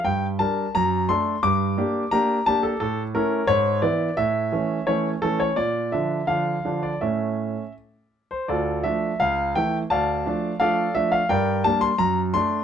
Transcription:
<<
  \new Staff \with { instrumentName = "Grand piano" } { \time 2/4 \key d \minor \tempo 4 = 86 g''8 a''8 bes''8 c'''8 | d'''4 bes''8 a''16 a'16 | a'8 bes'8 cis''8 d''8 | e''4 cis''8 a'16 cis''16 |
d''8 e''8 f''8. d''16 | e''4 r8. c''16 | <f' a' d''>8 e''8 f''8 g''8 | <d'' f'' a''>4 <a' d'' f''>8 e''16 f''16 |
<bes' d'' g''>8 a''16 c'''16 bes''8 c'''8 | }
  \new Staff \with { instrumentName = "Grand piano" } { \time 2/4 \key d \minor g,8 <g d' bes'>8 fis,8 <a d' a'>8 | g,8 <bes d' g'>8 <bes d' g'>8 <bes d' g'>8 | a,8 <a cis' e'>8 gis,8 <e b e'>8 | a,8 <e a cis'>8 <e a cis'>8 <e a cis'>8 |
bes,8 <d f d'>8 <d f d'>8 <d f d'>8 | <a, a cis'>4 r4 | d,8 <f a d'>8 cis,8 <e a e'>8 | d,8 <f a d'>8 <f a d'>8 <f a d'>8 |
g,8 <g bes d'>8 fis,8 <a d'>8 | }
>>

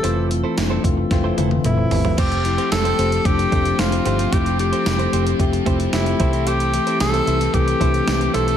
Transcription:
<<
  \new Staff \with { instrumentName = "Tenor saxophone" } { \time 4/4 \key f \lydian \tempo 4 = 112 a'8 r2 r8 e'4 | g'4 a'4 g'4 f'4 | g'8 g'2 r8 e'4 | g'4 a'4 g'4. a'8 | }
  \new Staff \with { instrumentName = "Clean electric guitar" } { \time 4/4 \key f \lydian <c' e' a' c''>8 r16 <c' e' a' c''>16 r16 <c' e' a' c''>16 r8. <c' e' a' c''>16 <c' e' a' c''>16 r4 r16 | <a c' g' c''>8 r16 <a c' g' c''>16 r16 <a c' g' c''>16 <a c' g' c''>16 r8. <a c' g' c''>16 r8. <a c' g' c''>16 <a c' g' c''>16 | <a c' g' c''>8 r16 <a c' g' c''>16 r16 <a c' g' c''>16 <a c' g' c''>16 r8. <a c' g' c''>16 r8. <c' e' a' c''>16 <c' e' a' c''>16 | <c' e' a' c''>8 r16 <c' e' a' c''>16 r16 <c' e' a' c''>16 <c' e' a' c''>16 r8. <c' e' a' c''>16 r8. <c' e' a' c''>16 <c' e' a' c''>16 | }
  \new Staff \with { instrumentName = "Distorted electric guitar" } { \time 4/4 \key f \lydian r1 | <f c' f'>8 <c' f'>4. <f c' f'>2 | <f c' f'>8 <c' f'>4. <f c' f'>4. <c g c'>8~ | <c g c'>8 <g c'>4. <c g c'>2 | }
  \new Staff \with { instrumentName = "Tine electric piano" } { \time 4/4 \key f \lydian << { r2. <f' a'>16 <a' c''>16 <g' b'>16 <f' a'>16~ | <f' a'>16 r2. r8. | r1 | r1 | } \\ { <e a c' f'>8 <e a c' f'>8 <e a c' d'>8 <e a c' f'>8 <e a c' f'>8 <e a c' e'>8 r4 | <f a c' g'>8 <f a c' e'>8 <f a c' g'>8 <f a c' g'>8 <f a c' d'>8 <f a c' d'>8 <f a c' e'>8 <f a c' g'>8 | <f a c' e'>8 <f a c' g'>8 <f a c' e'>8 <f a c' g'>8 <f a c' g'>8 <f a c' e'>8 <f a c' g'>8 <e a c' g'>8~ | <e a c' g'>8 <e a c' g'>8 <c' g'>8 <e a c' g'>8 <e a c' a'>8 <e a c'>8 <e a c' g'>8 <e a c' g'>8 | } >> }
  \new Staff \with { instrumentName = "Fingered electric bass" } { \clef bass \time 4/4 \key f \lydian f,,4 f,,8 f,,8 f,,8 f,,8 f,,8 g,,8 | f,,4 f,,8 f,,8 f,,8 f,,8 f,,8 g,,8 | f,,4 f,,8 f,,8 f,,8 f,,8 f,,8 c,8~ | c,4 c,8 c,8 c,8 c,8 c,8 b,,8 | }
  \new DrumStaff \with { instrumentName = "Drums" } \drummode { \time 4/4 hh8 hh8 <hh sn tamb>8 <hh bd>8 <hh bd sn>8 <hh tommh>16 tommh16 <hh toml>8 <hho tomfh>16 tomfh16 | <cymc hh bd>16 hh16 hh16 hh16 <hh sn tamb>16 hh16 hh16 hh16 <hh bd>16 hh16 <hh bd>16 hh16 <hh sn tamb>16 hh16 hh16 hh16 | <hh bd>16 hh16 hh16 hh16 <hh sn tamb>16 hh16 hh16 hh16 <hh bd>16 hh16 <hh bd>16 hh16 <hh sn tamb>16 hh16 <hh bd>16 hh16 | hh16 hh16 hh16 hh16 <hh sn tamb>16 hh16 hh16 hh16 <hh bd>16 hh16 <hh bd>16 hh16 <hh sn tamb>16 hh16 hh16 hh16 | }
>>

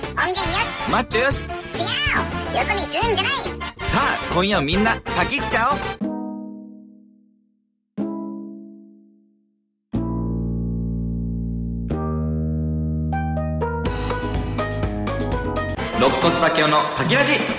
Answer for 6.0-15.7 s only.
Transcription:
<<
  \new Staff \with { instrumentName = "Steel pan" } { \time 4/4 \key gis \minor \tempo 4 = 123 r1 | r1 | r1 | r2. r8 ais'8 |
b'8 b'4 dis''4 cis''8 b'8 dis''8 | }
  \new Staff \with { instrumentName = "Steel pan" } { \time 4/4 \key gis \minor << { r1 | r1 | r1 | r2 r8 g''8 dis''8 b'8 |
r1 | } \\ { <gis b dis'>1 | <gis cis' e'>1 | <ais cis' e'>1 | <ais dis' g'>1 |
<b dis' gis'>8 r16 <b dis' gis'>8 r16 <b dis' gis'>8. r8 <b dis' gis'>16 r16 <b dis' gis'>8 r16 | } >> }
  \new Staff \with { instrumentName = "Fingered electric bass" } { \clef bass \time 4/4 \key gis \minor r1 | r1 | ais,,1 | dis,1 |
gis,,8. gis,,8 gis,,8. gis,8 gis,,8. fis,,8. | }
  \new DrumStaff \with { instrumentName = "Drums" } \drummode { \time 4/4 r4 r4 r4 r4 | r4 r4 r4 r4 | r4 r4 r4 r4 | r4 r4 r4 r4 |
<cymc bd>8 <hh ss>16 hh16 <hh bd>8 <hh ss>16 hh16 <hh bd ss>8 <hh ss>16 hh16 <hh bd>8 hh16 hh16 | }
>>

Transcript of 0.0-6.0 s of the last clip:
音源よしマッチョよし。違う。よそ見するんじゃない。さあ今夜みんなパキっちゃおう